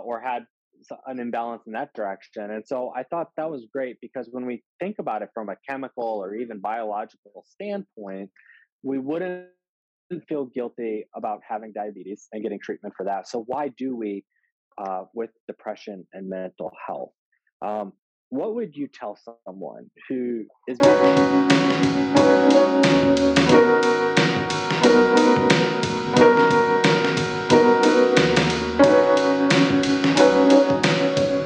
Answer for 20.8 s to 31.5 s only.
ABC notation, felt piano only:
X:1
M:4/4
L:1/16
Q:"Swing 16ths" 1/4=90
K:G#m
V:1 name="Felt piano"
[CDFB]8 [CDFB] z [CDFc]6 | [B,DFA]8 [B,DFA] z [B,DFB]6 | [B,DFA]8 [B,DFA] z [B,DFB]6 | [CDFB]8 [CDFB] z [CDFc]6 |]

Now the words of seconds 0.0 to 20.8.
or had an imbalance in that direction. And so I thought that was great because when we think about it from a chemical or even biological standpoint, we wouldn't feel guilty about having diabetes and getting treatment for that. So why do we uh, with depression and mental health? Um, what would you tell someone who is